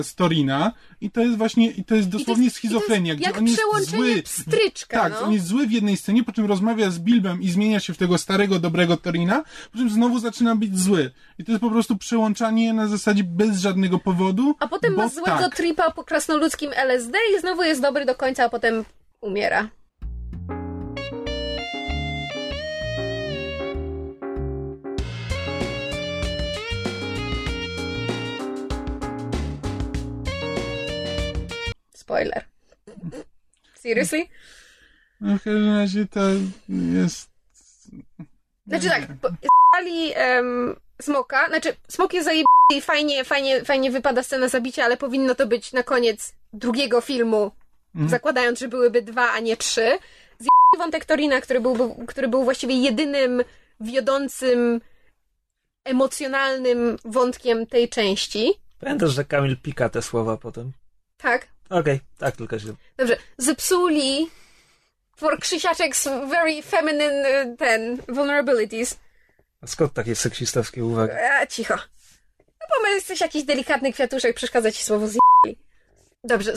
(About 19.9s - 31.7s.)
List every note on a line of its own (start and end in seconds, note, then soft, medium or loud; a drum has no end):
20.02 20.31 A#1 medium
20.33 20.83 F2 medium
20.49 20.99 C4 medium
20.49 20.99 D4 medium
20.49 21.00 G#4 medium
20.81 21.10 A#1 medium
20.97 21.05 C#5 medium
21.12 21.61 C4 medium
21.12 21.61 D4 medium
21.12 21.62 A#4 medium
21.26 21.55 A#1 medium
21.26 21.58 D5 medium
21.59 21.89 F5 medium
21.73 22.23 C4 medium
21.73 22.23 D4 medium
21.73 22.23 G#4 medium
21.88 22.17 D2 medium
21.88 22.31 F5 medium
22.31 22.50 C4 medium
22.31 22.51 D5 medium
22.36 22.50 D4 soft
22.36 22.50 G#4 medium
22.50 22.79 D#2 medium
22.50 23.33 D#5 medium
22.81 23.28 A#1 medium
22.97 23.47 C#4 medium
22.97 23.47 F4 medium
22.97 23.48 G4 medium
23.28 23.58 D#2 medium
23.33 23.71 C#5 medium
23.59 24.09 C#4 medium
23.59 24.09 F4 medium
23.59 24.10 G4 medium
23.74 24.03 D#2 medium
24.22 24.71 C#4 medium
24.22 24.72 F4 medium
24.22 24.72 G4 medium
24.36 24.65 C#2 medium
24.84 24.98 C#4 medium
24.84 24.99 F4 medium
24.84 24.99 G4 medium
24.98 25.28 A#1 medium
24.98 kick loud
24.98 crash medium
25.30 25.59 F2 medium
25.30 25.92 C#5 medium
25.30 closed hi-hat medium
25.46 26.46 C3 medium
25.46 26.46 D4 medium
25.46 26.47 G#4 medium
25.60 25.76 A#1 medium
25.60 snare medium
25.60 closed hi-hat medium
25.91 26.36 F2 medium
25.91 26.21 D5 medium
25.91 closed hi-hat medium
26.22 26.56 D5 medium
26.22 kick medium
26.22 closed hi-hat medium
26.39 26.53 F2 medium
26.39 kick medium
26.39 closed hi-hat soft
26.54 27.18 A#4 medium
26.54 muted upright bass stroke soft
26.54 closed hi-hat medium
26.70 27.13 G2 medium
26.70 closed hi-hat soft
26.85 snare loud
26.85 closed hi-hat medium
27.01 27.64 C4 medium
27.01 27.64 D4 medium
27.01 27.64 G#4 medium
27.01 closed hi-hat soft
27.15 27.32 A#1 medium
27.15 27.48 G#4 medium
27.15 closed hi-hat medium
27.32 kick medium
27.32 snare soft
27.47 27.92 F2 medium
27.47 28.37 A#4 medium
27.47 kick loud
27.47 closed hi-hat medium
27.77 28.03 C4 medium
27.77 28.03 D4 medium
27.77 28.03 G#4 medium
27.77 closed hi-hat medium
27.95 28.24 A#1 medium
28.08 28.34 C4 medium
28.08 28.34 D4 medium
28.08 28.35 G#4 medium
28.08 snare medium
28.08 closed hi-hat medium
28.25 closed hi-hat soft
28.39 28.65 C4 medium
28.39 28.65 D4 medium
28.39 28.66 G4 medium
28.39 closed hi-hat medium
28.56 closed hi-hat soft
28.70 28.96 C4 medium
28.70 28.96 D4 medium
28.70 28.97 G#4 medium
28.70 kick medium
28.70 closed hi-hat medium
28.87 kick medium
29.01 29.31 A#2 medium
29.01 29.53 C4 medium
29.01 29.53 D4 medium
29.01 29.53 G#4 loud
29.01 closed hi-hat medium
29.19 closed hi-hat soft
29.33 29.49 D2 medium
29.33 snare medium
29.33 closed hi-hat medium
29.63 29.80 G2 medium
29.63 30.26 C4 medium
29.63 30.27 D4 medium
29.63 30.27 G#4 medium
29.63 snare soft
29.63 closed hi-hat medium
29.80 kick medium
29.80 closed hi-hat soft
29.94 30.24 A#1 medium
29.94 kick medium
29.94 closed hi-hat medium
30.25 30.55 F2 medium
30.25 30.89 C#5 loud
30.25 closed hi-hat medium
30.41 31.42 C3 medium
30.41 31.42 D4 medium
30.41 31.42 A#4 medium
30.56 30.72 A#1 medium
30.56 snare medium
30.56 closed hi-hat medium
30.87 31.33 F2 medium
30.87 31.18 D5 medium
30.87 closed hi-hat medium
31.05 snare soft
31.18 31.28 D5 loud
31.18 kick medium
31.18 closed hi-hat medium
31.35 31.49 F2 medium
31.35 kick medium
31.35 closed hi-hat soft
31.49 31.72 A#4 medium
31.49 muted upright bass stroke soft
31.49 closed hi-hat medium
31.66 31.72 G2 medium
31.66 closed hi-hat soft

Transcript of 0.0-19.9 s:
z Torina i to jest właśnie, i to jest dosłownie jest, schizofrenia, gdzie on jest zły. pstryczka, tak, no. on jest zły w jednej scenie, po czym rozmawia z Bilbem i zmienia się w tego starego, dobrego Torina, po czym znowu zaczyna być zły. I to jest po prostu przełączanie na zasadzie bez żadnego powodu. A potem ma złego tak. tripa po krasnoludzkim LSD i znowu jest dobry do końca, a potem umiera.